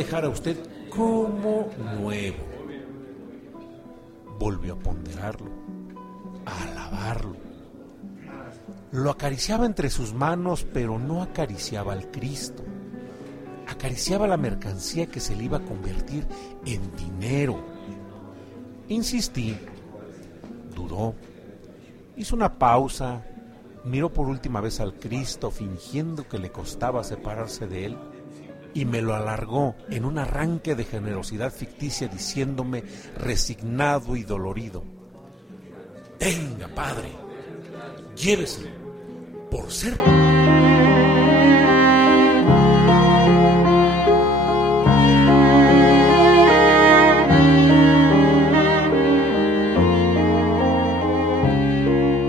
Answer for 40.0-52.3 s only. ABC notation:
X:1
M:3/4
L:1/8
Q:1/4=74
K:Dblyd
V:1 name="Violin"
G F E2 G2 | A B A F A2 | [K:Bbdor] B A4- A | G B A G G2 |
F A B A G F |]
V:2 name="Grand piano"
E,, E G, E G E | D,, F F, F A F | [K:Bbdor] D,, F F, F B F | E,, E G, E B E |
F,, E C E D,, [FB] |]
V:3 name="Cello"
C3 D C2 | F,4- F, z | [K:Bbdor] D3 F E2 | D3 E D A, |
B,3 C D2 |]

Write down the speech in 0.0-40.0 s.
dejar a usted como nuevo volvió a ponderarlo, a alabarlo. Lo acariciaba entre sus manos, pero no acariciaba al Cristo. Acariciaba la mercancía que se le iba a convertir en dinero. Insistí, dudó, hizo una pausa, miró por última vez al Cristo fingiendo que le costaba separarse de él y me lo alargó en un arranque de generosidad ficticia diciéndome resignado y dolorido, Tenga, padre, lléveselo. Por ser